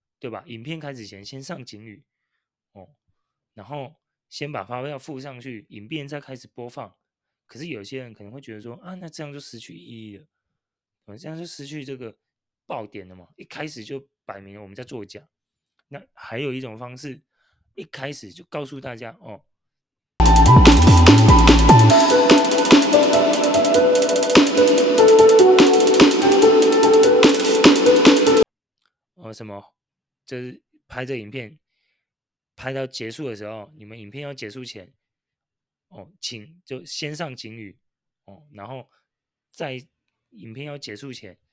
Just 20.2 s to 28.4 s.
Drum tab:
CC |------------------------------------------------------------------------------------------------|x-----------------------------------------------------------------------------------------------|------------------------------------------------------------------------------------------------|------------------------------------------------------------------------------------------------|
HH |x-----x-----x-----------x--x--x--x--o-----x-----x-----x-----x-----x-----x-----x-----x-----x-----|x-----x-----x-----------x---x---x---x---x---x---x-----x-----x-----x-----x-----------x-----x-----|x-----x-----x-----------x---x---x---x---x---x---x-----x-----x-----x-----x-----------x-----x-----|x-----x-----x-----------x---x---x---x---x---x---x-----x-----x-----x-----x-----------x-----x-----|
SD |------------------------o-----------------------o-----------------------o-----------------------|------------------------o-----------------------o-----------------------------------------------|------------------------------------------------o-----------------------------------------------|------------------------o-----------------------o-----------------------------------------------|

CC |------------------------------------------------------------------------------------------------|
HH |x-----x-----x-----------x--x--x--x--o-----x-----x-----x-----x-----x-----x-----x-----x-----x-----|
SD |------------------------o-----------------------o-----------------------o-----------------------|